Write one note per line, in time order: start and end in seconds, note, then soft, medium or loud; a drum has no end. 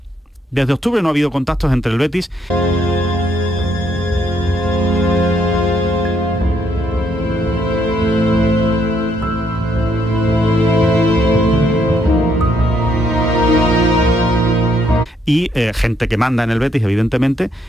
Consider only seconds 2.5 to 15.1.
2.50 3.54 F1 medium
2.50 3.54 F2 medium
2.50 3.55 F2 soft
2.50 3.54 G#3 medium
2.50 3.54 C4 soft
2.50 3.55 F4 medium
2.50 3.54 G#4 soft
2.50 3.55 C5 medium
2.50 6.03 G#6 soft
2.50 6.02 A6 soft
2.50 impact medium
2.71 taiko medium
3.57 6.37 F1 medium
3.57 6.37 F2 medium
3.57 6.37 F2 soft
3.57 6.36 G#3 medium
3.57 6.37 C4 soft
3.57 6.37 F4 medium
3.57 6.37 G#4 soft
3.57 6.37 C5 medium
3.57 taiko medium
3.94 taiko low soft
4.11 taiko medium
4.47 taiko low soft
4.64 taiko medium
5.18 taiko low soft
5.53 taiko medium
6.05 8.13 G#6 soft
6.41 9.22 A1 medium
6.41 9.23 A1 medium
6.41 9.22 A2 soft
6.41 9.20 A3 medium
6.41 9.07 C4 medium
6.41 9.20 E4 medium
6.41 9.07 E4 medium
6.41 9.20 C5 medium
6.41 11.67 E6 soft
6.41 10.26 G6 soft
6.41 taiko medium
6.76 taiko low medium
6.94 taiko medium
7.15 11.68 F#6 soft
7.29 taiko low soft
7.47 taiko medium
8.00 taiko low soft
8.35 taiko medium
9.22 12.02 A1 medium
9.22 12.02 A2 medium
9.22 12.02 A3 medium
9.22 12.02 C4 medium
9.22 12.02 E4 medium
9.22 12.02 C5 medium
9.22 11.31 E6 medium
9.22 taiko medium
9.58 taiko low medium
9.76 taiko medium
10.11 taiko low soft
10.29 taiko medium
10.82 taiko low medium
11.17 taiko medium
11.35 taiko low-mid medium
11.52 taiko mid medium
11.70 taiko high medium
11.88 taiko low loud
12.05 14.87 A#1 medium
12.05 14.88 A#1 medium
12.05 14.87 A#2 medium
12.05 14.84 F3 medium
12.05 12.30 A#3 medium
12.05 12.30 D#4 medium
12.05 14.84 D#4 medium
12.05 14.84 A#4 medium
12.05 taiko loud
12.41 14.49 D#6 medium
12.41 taiko low medium
12.59 taiko medium
12.94 taiko low soft
13.11 taiko medium
13.48 13.72 A#3 medium
13.48 13.72 D#4 medium
13.65 taiko low soft
14.00 taiko medium
14.87 15.05 A#1 medium
14.87 15.05 A#2 medium
14.87 15.05 F3 loud
14.87 15.05 A#3 medium
14.87 15.05 D#4 loud
14.87 15.05 D#4 medium
14.87 15.05 A#4 loud
14.87 taiko medium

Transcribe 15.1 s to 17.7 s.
y eh, gente que manda en el Betis, evidentemente,